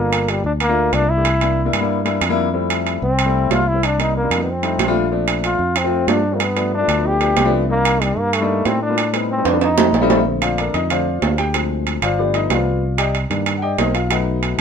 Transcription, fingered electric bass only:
Already playing: G1
0.44 D2
0.93 C2
1.73 G2
2.21 F2
3.02 C2
3.50 C2
4.30 F2
4.78 A#1
5.59 F2
6.07 G2
6.88 D2
7.37 C2
8.17 G2
8.66 A2
9.45 F2
9.93 A#1
10.74 F2
11.22 D2
12.02 G1
12.50 C2
13.30 G2
13.78 B1

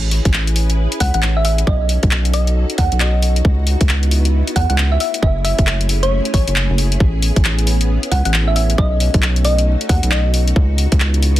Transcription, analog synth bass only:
Already playing: A1
0.25 A1
1.01 C#2
1.14 A1
1.67 B1
2.03 B1
2.78 D#2
2.92 B1
3.45 C#2
3.81 C#2
4.56 E2
4.70 C#2
5.23 F#1
5.59 F#1
6.34 A1
6.48 F#1
6.70 F#1
7.00 A1
7.36 A1
8.12 C#2
8.25 A1
8.78 B1
9.14 B1
9.89 D#2
10.03 B1
10.56 C#2
10.92 C#2

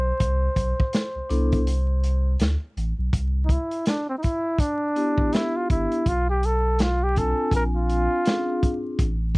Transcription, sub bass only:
Already playing: B1
0.21 C2
0.56 B1
1.15 C2
1.30 C2
2.40 D2
2.77 A1
2.98 B1
3.13 C2
5.18 A1
5.70 G1
6.06 B1
7.52 A#1
8.99 A1

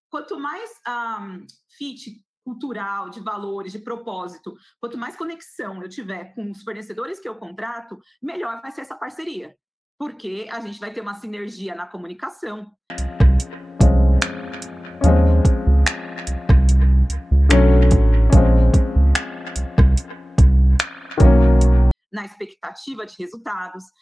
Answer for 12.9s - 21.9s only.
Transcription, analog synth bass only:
12.98 C2
13.20 C2
13.80 C2
15.03 D#2
15.67 C#2
16.27 C2
16.49 C2
17.09 C#2
17.31 C#2
17.50 B1
17.92 A1
18.33 A#1
18.96 C#2
19.56 C2
19.78 C2
20.38 C2
21.20 B1

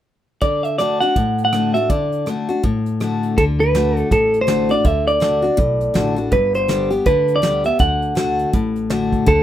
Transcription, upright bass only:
3.38 D2
4.11 A1
4.85 D2
5.58 B1
5.95 A1
6.32 G1
7.06 D2
7.80 D2
8.54 A1
9.27 D2

